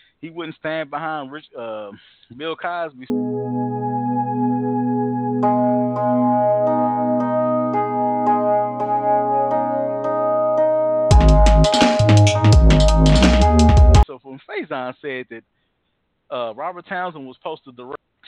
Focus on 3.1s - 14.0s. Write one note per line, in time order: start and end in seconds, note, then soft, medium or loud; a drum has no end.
3.10 11.07 B3 medium
3.10 11.07 G#4 medium
3.10 5.42 G#5 medium
5.43 5.95 G#3 medium
5.43 8.26 D#5 medium
5.96 8.25 G#3 medium
6.67 7.20 D#4 medium
7.20 9.50 D#4 medium
7.73 10.76 G#4 medium
8.26 8.79 G#3 medium
8.26 11.10 C#5 medium
8.80 11.10 G#3 medium
9.51 10.04 D#4 medium
10.04 10.57 D#4 medium
10.57 12.35 D#4 medium
11.11 11.63 G#1 loud
11.11 11.63 G#3 medium
11.11 kick loud
11.11 closed hi-hat medium
11.21 snare medium
11.29 closed hi-hat soft
11.46 snare medium
11.46 closed hi-hat medium
11.64 13.94 G#3 medium
11.64 closed hi-hat soft
11.64 tambourine soft
11.74 snare soft
11.74 tambourine medium
11.82 snare loud
11.82 snare medium
11.82 closed hi-hat medium
11.99 12.52 G#2 loud
11.99 closed hi-hat soft
12.09 snare medium
12.17 closed hi-hat medium
12.27 tambourine medium
12.35 12.88 D#4 medium
12.44 snare medium
12.52 13.17 G#1 loud
12.52 kick loud
12.52 closed hi-hat medium
12.70 snare medium
12.70 closed hi-hat soft
12.80 tambourine soft
12.88 14.03 D#4 medium
12.88 closed hi-hat medium
13.06 snare soft
13.06 closed hi-hat soft
13.06 tambourine soft
13.09 snare soft
13.12 snare soft
13.15 13.43 B1 loud
13.15 snare soft
13.15 tambourine medium
13.24 snare loud
13.24 closed hi-hat medium
13.33 snare medium
13.42 13.94 D#2 medium
13.42 14.03 G#4 medium
13.42 closed hi-hat soft
13.59 closed hi-hat medium
13.69 kick medium
13.69 snare medium
13.77 kick loud
13.77 closed hi-hat soft
13.95 14.03 G#1 loud
13.95 14.03 G#3 medium
13.95 kick loud
13.95 snare medium
13.95 closed hi-hat medium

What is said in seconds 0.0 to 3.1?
he wouldn't stand behind Rich uh, Bill Cosby.